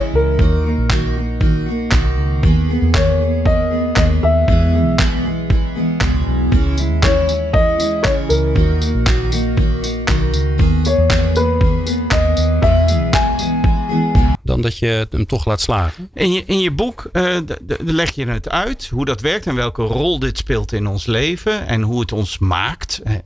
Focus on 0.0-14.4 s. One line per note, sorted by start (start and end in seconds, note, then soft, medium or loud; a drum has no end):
0.00 0.12 C#2 medium
0.00 0.39 C#3 medium
0.00 0.39 E3 medium
0.00 0.39 G#3 medium
0.00 0.40 C#4 medium
0.00 0.40 E4 medium
0.14 0.39 C#2 medium
0.14 0.87 A#4 medium
0.39 0.75 D#2 medium
0.39 0.65 D#3 medium
0.39 0.65 A#3 medium
0.39 0.64 D#4 medium
0.39 0.63 F#4 medium
0.39 kick loud
0.64 0.89 A#3 soft
0.64 0.90 D#4 soft
0.64 0.90 F#4 soft
0.78 1.89 A#1 medium
0.90 1.16 D#3 medium
0.90 1.16 A#3 medium
0.90 1.16 D#4 medium
0.90 1.14 F#4 medium
0.90 kick loud
0.90 clap loud
1.15 1.40 A#3 soft
1.15 1.41 D#4 soft
1.15 1.41 F#4 medium
1.40 1.66 D#3 medium
1.40 1.67 A#3 medium
1.40 1.67 D#4 medium
1.40 1.65 F#4 medium
1.40 kick loud
1.66 1.91 A#3 medium
1.66 1.92 D#4 medium
1.66 1.92 F#4 medium
1.92 2.16 B1 medium
1.92 2.42 D#3 medium
1.92 2.43 A#3 medium
1.92 2.44 D#4 loud
1.92 2.44 F#4 loud
1.92 kick loud
1.92 clap loud
2.18 2.44 C#2 medium
2.43 2.79 D#2 medium
2.43 2.69 D#3 medium
2.43 2.69 A#3 medium
2.43 2.69 B3 medium
2.43 2.67 G#4 medium
2.43 kick loud
2.68 2.94 A#3 soft
2.68 2.95 B3 medium
2.68 2.94 G#4 medium
2.82 3.93 E2 medium
2.94 3.20 D#3 medium
2.94 3.21 A#3 medium
2.94 3.20 B3 medium
2.94 3.18 G#4 medium
2.94 3.47 C#5 medium
2.94 kick loud
2.94 clap loud
3.20 3.46 A#3 soft
3.20 3.46 B3 soft
3.20 3.46 G#4 soft
3.45 3.71 D#3 medium
3.45 3.72 A#3 medium
3.45 3.71 B3 medium
3.45 3.69 G#4 medium
3.45 3.93 D#5 medium
3.45 kick medium
3.70 3.96 A#3 soft
3.70 3.97 B3 medium
3.70 3.97 G#4 soft
3.96 4.21 D#2 medium
3.96 4.48 D#3 medium
3.96 4.48 A#3 medium
3.96 4.49 B3 medium
3.96 4.50 G#4 medium
3.96 4.02 D#5 medium
3.96 kick loud
3.96 clap loud
4.23 4.46 D#2 medium
4.23 4.95 E5 loud
4.48 4.74 E2 medium
4.48 4.87 E2 medium
4.48 4.74 B2 medium
4.48 4.74 E3 medium
4.48 4.74 G#3 medium
4.48 4.73 B3 medium
4.48 4.72 G#4 medium
4.48 kick loud
4.73 4.98 E3 soft
4.73 4.98 G#3 soft
4.73 4.99 B3 soft
4.73 4.99 G#4 medium
4.87 5.97 B1 medium
4.98 5.24 E2 medium
4.98 5.25 B2 medium
4.98 5.25 E3 medium
4.98 5.25 G#3 medium
4.98 5.24 B3 loud
4.98 5.23 G#4 medium
4.98 kick loud
4.98 clap loud
5.24 5.49 E3 soft
5.24 5.49 G#3 soft
5.24 5.50 B3 medium
5.24 5.50 G#4 medium
5.50 5.75 E3 medium
5.50 5.76 G#3 medium
5.50 5.75 B3 medium
5.50 5.74 G#4 medium
5.50 kick loud
5.75 6.00 E3 soft
5.75 6.01 G#3 soft
5.75 6.01 B3 medium
5.75 6.01 G#4 medium
6.01 6.25 C#2 medium
6.01 6.52 E2 medium
6.01 6.52 B2 medium
6.01 6.52 E3 medium
6.01 6.53 G#3 loud
6.01 6.53 B3 medium
6.01 6.54 G#4 medium
6.01 kick loud
6.01 clap loud
6.27 6.51 B1 medium
6.52 6.91 C#2 medium
6.52 6.78 C#3 medium
6.52 6.78 E3 medium
6.52 6.78 G#3 medium
6.52 6.78 C#4 loud
6.52 6.76 E4 loud
6.52 kick loud
6.77 7.03 G#3 soft
6.77 7.03 C#4 medium
6.77 7.03 E4 medium
6.77 tambourine medium
6.91 8.05 D#2 medium
7.03 7.28 C#3 medium
7.03 7.29 E3 medium
7.03 7.29 G#3 medium
7.03 7.29 C#4 medium
7.03 7.27 E4 medium
7.03 7.51 C#5 medium
7.03 kick loud
7.03 clap loud
7.29 7.54 G#3 soft
7.29 7.55 C#4 soft
7.29 7.54 E4 soft
7.29 tambourine medium
7.53 7.79 E3 medium
7.53 7.80 G#3 medium
7.53 7.79 C#4 medium
7.53 7.77 E4 medium
7.53 8.01 D#5 loud
7.53 kick loud
7.78 8.04 G#3 soft
7.78 8.05 C#4 soft
7.78 8.04 E4 medium
7.78 tambourine medium
8.03 8.29 C#2 medium
8.03 8.56 C#3 medium
8.03 8.55 E3 medium
8.03 8.56 G#3 medium
8.03 8.56 C#4 medium
8.03 8.09 C#5 medium
8.03 kick loud
8.03 clap loud
8.07 8.57 E4 medium
8.29 8.56 C#2 medium
8.29 9.02 A#4 medium
8.29 tambourine medium
8.55 8.91 D#2 medium
8.55 8.81 D#3 medium
8.55 8.82 A#3 medium
8.55 8.81 D#4 medium
8.55 8.79 F#4 medium
8.55 kick loud
8.81 9.05 A#3 soft
8.81 9.06 D#4 soft
8.81 9.06 F#4 soft
8.81 tambourine medium
8.95 10.05 A#1 medium
9.05 9.32 D#3 medium
9.05 9.32 A#3 loud
9.05 9.32 D#4 loud
9.05 9.30 F#4 medium
9.05 kick loud
9.05 clap loud
9.31 9.57 A#3 soft
9.31 9.58 D#4 soft
9.31 9.57 F#4 medium
9.31 tambourine medium
9.57 9.83 D#3 medium
9.57 9.84 A#3 medium
9.57 9.82 D#4 medium
9.57 9.81 F#4 medium
9.57 kick loud
9.82 10.07 A#3 medium
9.82 10.08 D#4 soft
9.82 10.08 F#4 medium
9.82 tambourine medium
10.08 10.32 B1 medium
10.08 10.58 D#3 medium
10.08 10.58 A#3 medium
10.08 10.59 D#4 loud
10.08 10.60 F#4 medium
10.08 kick loud
10.08 clap loud
10.34 10.60 C#2 medium
10.34 tambourine medium
10.58 10.95 D#2 loud
10.58 10.84 D#3 medium
10.58 10.85 A#3 medium
10.58 10.85 B3 medium
10.58 10.83 G#4 loud
10.58 kick loud
10.84 11.10 A#3 soft
10.84 11.10 B3 soft
10.84 11.10 G#4 medium
10.84 11.38 C#5 medium
10.84 tambourine medium
10.98 12.09 E2 medium
11.10 11.36 D#3 medium
11.10 11.36 A#3 medium
11.10 11.35 B3 medium
11.10 11.34 G#4 medium
11.10 kick loud
11.10 clap loud
11.35 11.61 A#3 soft
11.35 11.62 B3 soft
11.35 11.61 G#4 soft
11.35 12.15 B4 medium
11.35 tambourine medium
11.61 11.87 D#3 medium
11.61 11.87 A#3 medium
11.61 11.86 B3 medium
11.61 11.85 G#4 medium
11.61 kick loud
11.86 12.12 A#3 soft
11.86 12.12 B3 soft
11.86 12.12 G#4 medium
11.86 tambourine medium
12.11 12.35 D#2 medium
12.11 12.63 D#3 medium
12.11 12.64 A#3 medium
12.11 12.64 B3 medium
12.11 12.65 G#4 medium
12.11 12.59 D#5 medium
12.11 kick loud
12.11 clap loud
12.37 12.61 D#2 medium
12.37 tambourine medium
12.62 12.88 E2 medium
12.62 13.01 E2 medium
12.62 12.89 B2 medium
12.62 12.89 E3 medium
12.62 12.89 G#3 medium
12.62 12.89 B3 medium
12.62 12.87 G#4 medium
12.62 13.15 E5 loud
12.62 kick loud
12.88 13.13 E3 soft
12.88 13.14 G#3 soft
12.88 13.14 B3 soft
12.88 13.14 G#4 medium
12.88 tambourine medium
13.01 14.12 B1 medium
13.13 13.39 E2 medium
13.13 13.40 B2 medium
13.13 13.40 E3 medium
13.13 13.40 G#3 medium
13.13 13.39 B3 medium
13.13 13.38 G#4 loud
13.13 14.35 G#5 loud
13.13 kick loud
13.13 clap loud
13.39 13.63 E3 soft
13.39 13.64 G#3 soft
13.39 13.65 B3 soft
13.39 13.64 G#4 medium
13.39 tambourine medium
13.64 13.90 E3 medium
13.64 13.90 G#3 medium
13.64 13.89 B3 medium
13.64 13.88 G#4 medium
13.64 kick loud
13.89 14.15 E3 medium
13.89 14.15 G#3 medium
13.89 14.16 B3 medium
13.89 14.15 G#4 medium
14.15 14.35 C#2 medium
14.15 14.35 E2 medium
14.15 14.35 B2 medium
14.15 14.35 E3 medium
14.15 14.35 G#3 medium
14.15 14.35 B3 medium
14.15 14.35 G#4 loud
14.15 kick loud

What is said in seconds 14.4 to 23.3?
Dan dat je hem toch laat slagen. In je, in je boek leg je het uit. Hoe dat werkt en welke rol dit speelt in ons leven. En hoe het ons maakt.